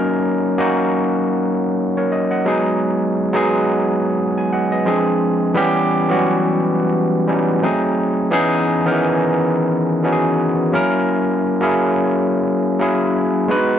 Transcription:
tine electric piano
Already playing: F#3 A#3 C#4 D#4 A#4 C#5
0.58 F#3 A#3 C#4 D#4 F#4
1.97 A#4 C#5
2.12 D#5
2.31 D#5 F#5
2.45 F#3 G#3 B3 D#4 G#4
3.33 F#3 G#3 B3 D#4 G#4
4.38 G#5
4.53 D#5 F#5
4.72 B4 D#5
4.85 F3 G#3 C4 D4 G#4
5.54 E3 G3 B3 C#4 G4
6.08 E3 F#3 B3 C#4 F#4
6.16 G3
7.27 E3 G3 B3 C#4 D#4
7.62 F#3 A3 C4 D#4 G#4
8.31 E3 B3 C#4 D#4 G#4
8.85 D#3 B3 C#4 D#4 A#4
8.91 E3
10.03 E3 B3 C#4 D#4 F#4
10.12 G#4
10.72 F#3 A#3 C#4 E4 A#4
11.60 F#3 A#3 C#4 E4 G#4
12.79 F#3 A#3 C#4 E4 G#4
13.48 G#3 B3 D4 F#4 B4
13.56 D#4

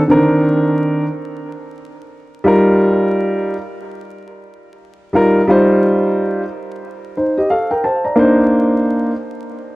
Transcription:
grand piano
0.08 D3 C4 D4 A#4
0.14 D#3
2.44 G3 D#4 F4 A#4
5.13 G3 D#4 F4 A#4
5.47 G3 D#4 F4 C5
7.17 D#4 C5
7.37 G4 D#5
7.50 A4 F5
7.71 A#4 G5
7.84 C5 A5
8.05 D5 A#5
8.16 A#3 D4 D#4 C5

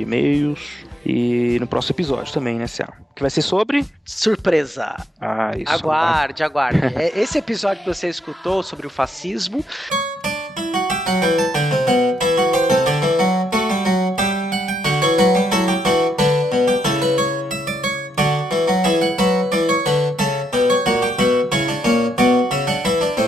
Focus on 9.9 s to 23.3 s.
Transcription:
harpsichord
Already playing: C#4
9.92 C#5
10.24 D4 D5
10.57 E4
10.74 F#4
10.90 G4 E5
11.06 F#3 F#5
11.22 E3 G5
11.39 A5
11.55 D3 G5
11.71 C3
11.87 B2 F#5
12.21 E3 E4 E5
12.38 F#4
12.53 G4 C5
12.70 C3 A4
12.86 D3 D5
13.02 E3
13.19 F#3
13.53 A3 F#4
13.70 G3
13.85 F#3
14.18 G3 G4 E5
14.52 F#5
14.68 G5
14.84 D3 F#4 F#5
15.02 E3 C#5
15.18 F#3 B4
15.35 G3
15.51 F#3 E4 A4
15.68 G4
15.85 E3 D4 F#4
16.19 D3 D4 B4
16.52 B2
16.68 G4
16.85 C#3 E4 A4
17.02 B4
17.18 C#5
17.51 E5
17.67 D5
17.84 C#5
18.18 D3 F#4 D5
18.51 E3
18.68 F#3
18.84 E3 G#4 E5
19.01 F#5
19.19 F#3 B4 E5
19.52 E3 D5
19.69 C#5
19.86 D3 B4
20.19 C#3 A4 E5
20.53 B2 G4
20.70 C#5
20.86 A#2 F#4 F#5
21.02 G4
21.19 B2 F#4 E5
21.52 C#3 E4 C#5
21.68 D4
21.84 A#2 C#4
22.18 B2 F#4 D5
22.51 C#3 E5
22.67 D4 F#5
22.85 E3 E4 E5
23.01 D4
23.17 A2 C4

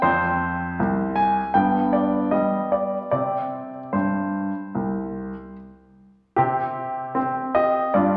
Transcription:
grand piano
0.02 F2 C4 C5
0.80 C2
1.16 G#5
1.54 G2 B3 G5
1.93 D5
2.31 G3 D#5
2.72 D5
3.11 C3 C4 G4 D5
3.93 G2 C5
4.75 C2
6.36 C3 C4 G4
7.15 C4
7.55 G4 D#5
7.94 G2 F4 D5

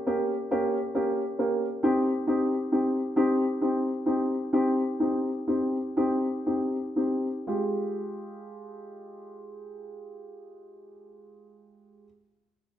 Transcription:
upright piano
0.07 A#3 C#4 G4
0.51 A#3 C#4 G4
0.95 A#3 C#4 G4
1.39 A#3 C#4 G4
1.83 C4 D#4 G4
2.27 C4 D#4 G4
2.72 C4 D#4 G4
3.16 C4 D#4 G4
3.61 C4 D#4 G4
4.06 C4 D#4 G4
4.53 C4 D#4 G4
5.00 C4 D#4 G4
5.48 C4 D#4 G4
5.97 C4 D#4 G4
6.46 C4 D#4 G4
6.96 C4 D#4 G4
7.47 G#3 F4 G4

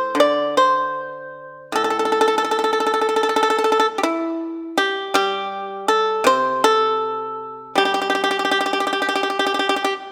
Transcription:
pipa
Already playing: A2 C5
0.15 D3
0.20 D5
0.57 C5
1.72 A2 A4
1.84 A4
1.90 A4
1.99 A4
2.05 A4
2.12 A4
2.21 A4
2.28 A4
2.38 A4
2.44 A4
2.51 A4
2.59 A4
2.64 A4
2.73 A4
2.80 A4
2.87 A4
2.94 A4
3.01 A4
3.09 A4
3.16 A4
3.23 A4
3.29 A4
3.36 A4
3.43 A4
3.50 A4
3.58 A4
3.64 A4
3.72 A4
3.80 A4
3.98 G4
4.03 E4
4.78 G4
5.14 G3 G4
5.88 A4
6.24 C3 C5
6.64 A4
7.75 G3 G4
7.85 G4
7.94 G4
8.02 G4
8.10 G4
8.15 G4
8.24 G4
8.31 G4
8.39 G4
8.45 G4
8.51 G4
8.61 G4
8.66 G4
8.73 G4
8.80 G4
8.87 G4
8.93 G4
9.02 G4
9.09 G4
9.15 G4
9.23 G4
9.30 G4
9.39 G4
9.46 G4
9.54 G4
9.59 G4
9.69 G4
9.76 G4
9.84 G4

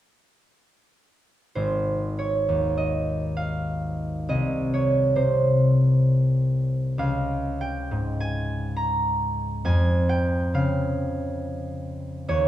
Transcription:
harp
1.55 G#1 C5
2.19 C#5
2.49 D#2
2.77 D#5
3.37 F5
4.29 C2 D#5
4.74 C#5
5.16 C3 C5
6.98 C#2 F5
7.61 G5
7.91 G#2
8.20 G#5
8.76 A#5
9.65 F2 G#5
10.09 G5
10.54 C#3 F5
12.28 D#2 C#5

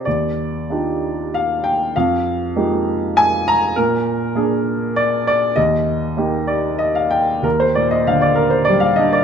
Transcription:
grand piano
0.05 D#2 D5
0.70 D4 D#4 F4 G4
1.34 F5
1.64 G5
1.96 F2 F5
2.56 G#3 A#3 D#4 F4 G4
3.17 G#5
3.48 A#5
3.76 A#2 A#4
4.35 A#3 D4 G#4
4.96 D5
5.27 D5
5.56 D#2 D#5
6.17 A#3 D#4 G4
6.47 D5
6.79 D#5
6.95 F5
7.11 G5
7.42 D#2 A#4
7.60 C5
7.75 A#2 D5
7.91 D#5
8.07 D3 F5
8.22 D5
8.35 A#4
8.50 C5
8.65 G3 D5
8.80 F5
8.96 D4 D#5
9.13 D5

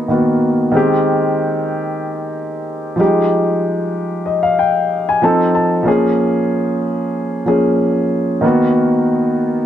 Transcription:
grand piano
Already playing: D#3 A#3 B3 F#4
0.08 D#3 A#3 B3 F#4
0.72 D#3 G#3 C4
0.77 G4
2.96 F3 G3 D#4
3.01 G#3 G4
4.26 D#5
4.43 F5
4.59 G5
5.09 G#5
5.22 F3 C4 D#4 A4 A5
5.55 A5
5.83 F3 A#3 C#4
5.88 G#4
7.46 F3 A#3 C#4 G#4
8.41 D#3 A#3 B3
8.46 F#4

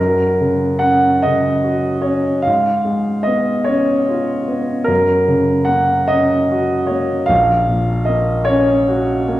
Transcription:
grand piano
Already playing: F#2 A#4
0.41 C#3
0.79 C#4 F#5
1.22 C#3 D#5
1.64 F#4
2.02 C#4 C#5
2.42 F5
2.46 G#2
2.85 G#3
3.23 B3 D#5
3.64 C#4 C#5
4.09 F4
4.48 B3
4.84 F#2 A#4
5.28 C#3
5.65 A#3 F#5
6.08 C#4 D#5
6.52 F#4
6.87 A#3 C#5
7.26 A#1 F5
7.68 A#2
8.05 A#3 D#5
8.45 C#4 C#5
8.88 F#4
9.28 A#3

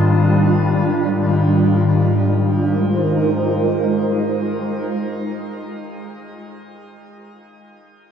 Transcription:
ambient pad
Already playing: G#2 D#3 G3 D4 F4
2.64 G#3 D#4 F4 A#4 C5

